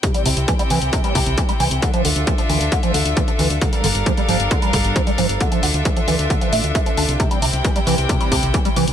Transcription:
<<
  \new Staff \with { instrumentName = "String section" } { \time 4/4 \key c \mixolydian \tempo 4 = 134 <c c' e' g' g''>1 | <d d' f' a' e''>1 | <g d' bes' f''>1 | <d d' f' e''>1 |
<c c' e' g' g''>1 | }
  \new Staff \with { instrumentName = "Acid bass" } { \clef bass \time 4/4 \key c \mixolydian c16 g16 c16 r16 e16 g16 e16 r16 c16 g16 c16 r16 e16 g16 e16 r16 | d16 f16 d16 r16 e16 f16 e16 r16 d16 f16 d16 r16 e16 f16 e16 r16 | d16 g16 d16 r16 f16 g16 f16 r16 d16 g16 d16 r16 f16 g16 f16 r16 | d16 f16 d16 r16 e16 f16 e16 r16 d16 f16 a16 r16 a16 f16 d'16 r16 |
c16 g16 c16 r16 e16 g16 e16 r16 c16 g16 c16 r16 e16 g16 e16 r16 | }
  \new Staff \with { instrumentName = "FM bass" } { \clef bass \time 4/4 \key c \mixolydian r8 c,16 c,16 r8 c,16 c,16 r8 c,16 c,16 r8 c,16 c,16 | r8 d,16 d,16 r8 d,16 d,16 r8 d,16 d,16 r8 d,16 d,16 | r8 g,,16 g,,16 r8 g,,16 g,,16 r8 g,,16 g,,16 r8 g,,16 g,,16 | r8 d,16 d,16 r8 d,16 d,16 r8 a,,16 d,16 r8 d,16 c,16 |
r8 c,16 c,16 r8 c,16 c,16 r8 c,16 c,16 r8 c,16 c,16 | }
  \new DrumStaff \with { instrumentName = "Drums" } \drummode { \time 4/4 <hh bd>16 hh16 hho16 hh16 <hh bd>16 hh16 hho16 hh16 <hh bd>16 hh16 <hho bd>16 hh16 <hh bd>16 hh16 hho16 hh16 | <hh bd>16 hh16 hho16 hh16 <hh bd>16 hh16 hho16 hh16 <hh bd>16 hh16 hho16 hh16 <hh bd>16 hh16 hho16 hh16 | <hh bd>16 hh16 hho16 hh16 <hh bd>16 hh16 hho16 hh16 <hh bd>16 hh16 <hho bd>16 hh16 <hh bd>16 hh16 hho16 hh16 | <hh bd>16 hh16 hho16 hh16 <hh bd>16 hh16 hho16 hh16 <hh bd>16 hh16 hho16 hh16 <hh bd>16 hh16 hho16 hh16 |
<hh bd>16 hh16 hho16 hh16 <hh bd>16 hh16 hho16 hh16 <hh bd>16 hh16 <hho bd>16 hh16 <hh bd>16 hh16 hho16 hh16 | }
>>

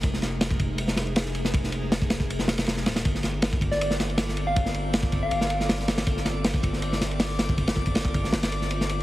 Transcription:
<<
  \new Staff \with { instrumentName = "Synth texture" } { \time 4/4 \key g \phrygian \tempo 4 = 159 r1 | r1 | <d'' d'''>1~ | <d'' d'''>1~ |
<d'' d'''>1~ | <d'' d'''>1 | }
  \new Staff \with { instrumentName = "Soft synth lead" } { \time 4/4 \key g \phrygian r1 | r1 | r4. r16 d''8 r4. f''16~ | f''16 r4. f''4. r8. |
r1 | r1 | }
  \new Staff \with { instrumentName = "Ambient pad" } { \time 4/4 \key g \phrygian <aes bes ees' aes'>1~ | <aes bes ees' aes'>1 | <c' f' a'>1~ | <c' f' a'>1~ |
<c' f' a'>1~ | <c' f' a'>1 | }
  \new Staff \with { instrumentName = "Sub bass" } { \clef bass \time 4/4 \key g \phrygian f,,2~ f,,8 f,,4.~ | f,,2 f,,4. ees,,8 | g,,2~ g,,8 g,,4.~ | g,,2 g,,2 |
g,,2~ g,,8 g,,4.~ | g,,2 g,,2 | }
  \new DrumStaff \with { instrumentName = "Drums" } \drummode { \time 4/4 <bd cymr>16 sn16 <cymr sn>8 <cymr sn>16 bd16 <bd cymr>8 cymr16 sn16 <cymr sn>16 cymr16 <cymr sn>16 sn16 cymr16 sn16 | <bd cymr>16 sn16 cymr8 <cymr sn>16 bd16 <cymr sn>16 bd16 cymr16 sn16 <cymr sn>16 <cymr sn>16 <cymr sn>16 sn16 <cymr sn>16 <cymr sn>16 | <bd cymr>16 sn16 <cymr sn>8 <cymr sn>16 bd16 <bd cymr>16 sn16 cymr16 sn16 <cymr sn>16 cymr16 <cymr sn>16 sn16 cymr8 | <bd cymr>16 sn16 cymr8 <cymr sn>16 bd16 <bd cymr>8 cymr16 sn16 cymr16 sn16 <cymr sn>16 sn16 <cymr sn>16 <cymr sn>16 |
<bd cymr>16 sn16 <cymr sn>8 <cymr sn>16 bd16 <bd cymr>16 sn16 cymr16 sn16 <cymr sn>16 cymr16 <cymr sn>16 sn16 <cymr sn>16 bd16 | <bd cymr>16 <cymr sn>16 bd16 <bd cymr>16 <cymr sn>16 bd16 <bd cymr>16 sn16 <cymr sn>16 <cymr sn>16 cymr16 sn16 cymr16 sn16 cymr8 | }
>>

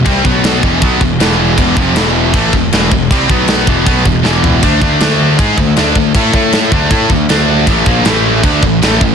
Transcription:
<<
  \new Staff \with { instrumentName = "Distorted electric guitar" } { \clef bass \time 4/4 \tempo 4 = 157 <c g c'>8 <b, fis b>4 <e, b, e>8 <b, fis b>8 <e, b,>8 <e, b, e>4 | <e, b, e>8 <f, c f>8 <e, b, e>4 <a, e a>8 <e, b,>8 <e, b, e>8 <e, b,>8 | <c g c'>8 <b, fis b>4 <e, b, e>8 <b, fis b>8 <e, b,>8 <e, b, e>4 | <d a d'>8 <d a d'>8 <d a d'>4 <gis dis' gis'>8 <d a>8 <d a d'>8 <d a>8 |
<a e' a'>8 <a e' a'>4 <d a d'>8 <a e' a'>8 <d a>8 <d a d'>4 | <a, e a>8 <ais, f ais>8 <a, e a>4 <d a d'>8 <a, e>8 <a, e a>8 <a, e>8 | }
  \new Staff \with { instrumentName = "Distorted electric guitar" } { \clef bass \time 4/4 <c g c'>8 <b, fis b>4 <e, b, e>8 <b, fis b>8 <e, b,>8 <e, b, e>4 | <e, b, e>8 <f, c f>8 <e, b, e>4 <a, e a>8 <e, b,>8 <e, b, e>8 <e, b,>8 | <c g c'>8 <b, fis b>4 <e, b, e>8 <b, fis b>8 <e, b,>8 <e, b, e>4 | <d a d'>8 <d a d'>8 <d a d'>4 <gis dis' gis'>8 <d a>8 <d a d'>8 <d a>8 |
<a e' a'>8 <a e' a'>4 <d a d'>8 <a e' a'>8 <d a>8 <d a d'>4 | <a, e a>8 <ais, f ais>8 <a, e a>4 <d a d'>8 <a, e>8 <a, e a>8 <a, e>8 | }
  \new Staff \with { instrumentName = "Distorted electric guitar" } { \clef bass \time 4/4 <c g c'>8 <b, fis b>4 <e, b, e>8 <b, fis b>8 <e, b,>8 <e, b, e>4 | <e, b, e>8 <f, c f>8 <e, b, e>4 <a, e a>8 <e, b,>8 <e, b, e>8 <e, b,>8 | <c g c'>8 <b, fis b>4 <e, b, e>8 <b, fis b>8 <e, b,>8 <e, b, e>4 | <d a d'>8 <d a d'>8 <d a d'>4 <gis dis' gis'>8 <d a>8 <d a d'>8 <d a>8 |
<a e' a'>8 <a e' a'>4 <d a d'>8 <a e' a'>8 <d a>8 <d a d'>4 | <a, e a>8 <ais, f ais>8 <a, e a>4 <d a d'>8 <a, e>8 <a, e a>8 <a, e>8 | }
  \new Staff \with { instrumentName = "Picked electric bass" } { \clef bass \time 4/4 c,8 b,,4 e,,8 b,,8 e,,8 e,,4 | e,,8 f,,8 e,,4 a,,8 e,,8 e,,8 e,,8 | c,8 b,,4 e,,8 b,,8 e,,8 e,,4 | d,8 d,8 d,4 gis,8 d,8 d,8 d,8 |
a,8 a,4 d,8 a,8 d,8 d,4 | a,,8 ais,,8 a,,4 d,8 a,,8 a,,8 a,,8 | }
  \new DrumStaff \with { instrumentName = "Drums" } \drummode { \time 4/4 <cymc bd>8 bd8 <cymc sn>8 bd8 <cymc bd>8 bd8 <cymc sn>4 | <cymc bd>8 bd8 <cymc sn>4 <cymc bd>8 bd8 <cymc sn>8 bd8 | <cymc bd>8 bd8 <cymc sn>8 bd8 <cymc bd>8 bd8 sn8 tomfh8 | <cymc bd>8 bd8 <cymc sn>4 <cymc bd>8 bd8 <cymc sn>8 bd8 |
<cymc bd>8 bd8 <cymc sn>8 bd8 <cymc bd>8 bd8 <cymc sn>4 | <cymc bd>8 bd8 <cymc sn>4 <cymc bd>8 bd8 <cymc sn>8 bd8 | }
>>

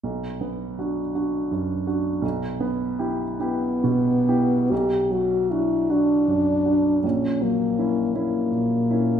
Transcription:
<<
  \new Staff \with { instrumentName = "Grand piano" } { \time 6/8 \key b \minor \tempo 4. = 53 b,,8 b8 <d' fis'>8 <d' fis'>8 fis,8 <d' fis'>8 | b,,8 b8 <e' g'>8 <e' g'>8 b,8 <e' g'>8 | b,,8 fis8 <d' fis'>8 <d' fis'>8 fis,8 <d' fis'>8 | ais,,8 fis8 <cis' e'>8 <cis' e'>8 ais,8 <cis' e'>8 | }
  \new Staff \with { instrumentName = "French horn" } { \time 6/8 \key b \minor r2. | r4. b4. | g'8 fis'8 e'8 d'4. | cis'8 ais4 ais4. | }
>>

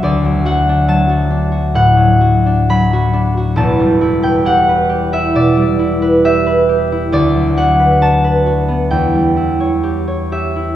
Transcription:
\new Staff \with { instrumentName = "Harp" } { \time 4/4 \key d \major \tempo 4 = 68 << { <d'' e'' fis''>8 fis''8 a''4 fis''4 b''4 | a''8. g''16 fis''8. e''16 d''4 e''4 | d''8 fis''8 a''4 g''4. e''8 | } \\ { <d, fis d' fis'>16 fis16 fis'16 d'16 fis16 fis'16 d'16 fis'16 a,16 fis16 fis'16 d'16 fis16 fis'16 d'16 fis'16 | <e,, e,>16 g16 e'16 b'16 g'16 b'16 g'16 e'16 b,16 g16 e'16 b'16 g'16 b'16 g'16 e'16 | d,16 fis16 fis'16 b'16 fis'16 b'16 fis'16 b16 e,16 g16 e'16 cis''16 g'16 cis''16 g'16 e'16 | } >> }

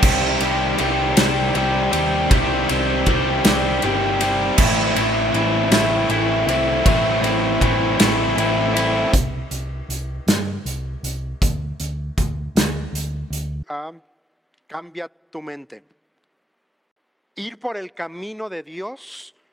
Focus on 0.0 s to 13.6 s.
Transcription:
<<
  \new Staff \with { instrumentName = "Overdriven electric guitar" } { \time 6/8 \key c \lydian \tempo 4. = 53 <c ees g c' g'>8 <g c' g'>8 <ees g c' g'>8 <g c' g'>8 <ees g c' g'>8 <g c' g'>8 | <c ees g c' g'>8 <g c' g'>8 <ees g c' g'>8 <g c' g'>8 <ees g c' g'>8 <g c' g'>8 | <a, e a c' e'>8 <a c' e'>8 <e a c' e'>8 <a c' e'>8 <e a c' e'>8 <a c' e'>8 | <a, e a c' e'>8 <a c' e'>8 <e a c' e'>8 <a c' e'>8 <e a c' e'>8 <a c' e'>8 |
r2. | r2. | }
  \new Staff \with { instrumentName = "Picked electric bass" } { \clef bass \time 6/8 \key c \lydian c,8 c,8 c,8 c,8 c,8 ees,8 | c,8 c,8 c,8 c,8 g,,4 | a,,8 a,,8 a,,8 a,,8 a,,8 c,8 | a,,8 a,,8 a,,8 a,,8 a,,4 |
c,8 c,8 c,8 g,8 c,8 c,8 | d,8 d,8 d,8 d,8 d,8 d,8 | }
  \new DrumStaff \with { instrumentName = "Drums" } \drummode { \time 6/8 <cymc bd>8 cymr8 cymr8 <cymr sn>8 cymr8 cymr8 | <bd cymr>8 cymr8 <bd cymr>8 <cymr sn>8 cymr8 cymr8 | <cymc bd>8 cymr8 cymr8 <cymr sn>8 cymr8 cymr8 | <bd cymr>8 cymr8 <bd cymr>8 <cymr sn>8 cymr8 cymr8 |
<hh bd>8 hh8 hh8 <hh sn>8 hh8 hh8 | <hh bd>8 hh8 <hh bd>8 <hh sn>8 hh8 hh8 | }
>>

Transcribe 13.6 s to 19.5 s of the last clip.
a cambia tu mente. Ir por el camino de Dios